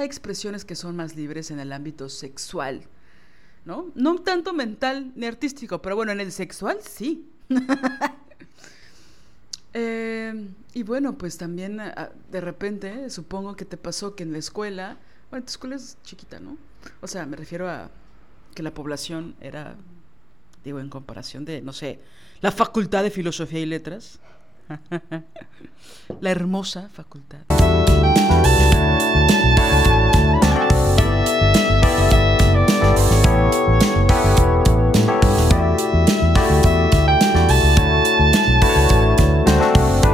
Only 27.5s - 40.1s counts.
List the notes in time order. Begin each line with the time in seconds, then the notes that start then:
Already playing: G3 D4 E4 F#4 A4
27.58 E2 E5, kick, closed hi-hat
27.87 D2, kick, snare, closed hi-hat
28.03 G5
28.16 snare, closed hi-hat
28.29 E2 G3 D4 E4 F#4 B4, snare
28.44 C2 A5, open hi-hat
28.58 C#2, snare
28.72 D2 A3 D4 E4 F#4 C#5, kick, closed hi-hat
29.00 closed hi-hat
29.15 D2
29.29 snare, closed hi-hat
29.43 B1
29.57 A3 D4 E4 F#4 C#5, kick, open hi-hat
29.71 C#2
29.85 A1, kick, closed hi-hat
30.13 D2, kick, snare, closed hi-hat
30.34 B5
30.41 D2 C4 D4 F#4 A4 D5 A5, snare, closed hi-hat
30.52 C4 D4 F#4 A4 D5 G5
30.62 A5
30.70 C2, kick, open hi-hat
30.85 F#1
30.98 G1 A3 E4 G4 A4 D5 E5, kick, closed hi-hat
31.04 B3
31.26 closed hi-hat
31.41 G1
31.54 snare, closed hi-hat
31.69 G1
31.82 B3 E4 G4 A4 D5, kick, open hi-hat
31.97 F#1
32.10 G1 E5, kick, closed hi-hat
32.39 F#1, kick, snare, closed hi-hat
32.55 D5
32.68 snare, closed hi-hat
32.81 G1 B3 E4 G4 A4 D5, snare
32.96 G1 C#5, open hi-hat
33.10 G#1, snare
33.24 A1 B3 E4 G4 A4 C#5, kick, closed hi-hat
33.52 closed hi-hat
33.67 A1
33.80 snare, closed hi-hat
33.95 F#1
34.09 B3 E4 G4 A4 B4, kick, open hi-hat
34.24 G1
34.37 E1, kick, closed hi-hat
34.65 A1, kick, closed hi-hat
34.94 A2, snare, closed hi-hat
35.08 B3 E4 G4 A4 C#5
35.22 G2, kick, open hi-hat
35.37 D#1, snare
35.50 E2 A3 E4 F#4 G4 D5 E5, kick, closed hi-hat
35.78 closed hi-hat
35.93 E2
36.07 snare, closed hi-hat
36.22 E2
36.35 A3 E4 F#4 G4 D5, kick, snare, open hi-hat
36.50 D2
36.63 E2 E5, kick, closed hi-hat
36.92 D2, kick, snare, closed hi-hat
37.08 G5
37.21 snare, closed hi-hat
37.34 E2 A3 E4 F#4 G4 D5, snare
37.49 C2 A5, open hi-hat
37.63 C#2
37.77 D2 A3 D4 E4 F#4 C#5, kick, closed hi-hat
38.05 closed hi-hat
38.19 D2
38.33 snare, closed hi-hat
38.47 B1
38.61 A3 D4 E4 F#4 B4, kick, open hi-hat
38.69 C#5
38.75 C#2
38.89 A1, kick, closed hi-hat
39.18 D2, kick, snare, closed hi-hat
39.46 D2 A3 C4 D4 F#4 C5, snare, closed hi-hat
39.60 A3 C4 D4 F#4 A4, snare
39.75 C2, kick, open hi-hat
39.89 F#1
40.03 G1 A3 D4 E4 G4 B4, kick, closed hi-hat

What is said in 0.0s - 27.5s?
hay expresiones que son más libres en el ámbito sexual, ¿no? No tanto mental ni artístico, pero bueno, en el sexual sí. Eh, y bueno, pues también ah, de repente, supongo que te pasó que en la escuela, bueno, tu escuela es chiquita, ¿no? O sea, me refiero a que la población era, digo, en comparación de, no sé, la Facultad de Filosofía y Letras, la hermosa facultad,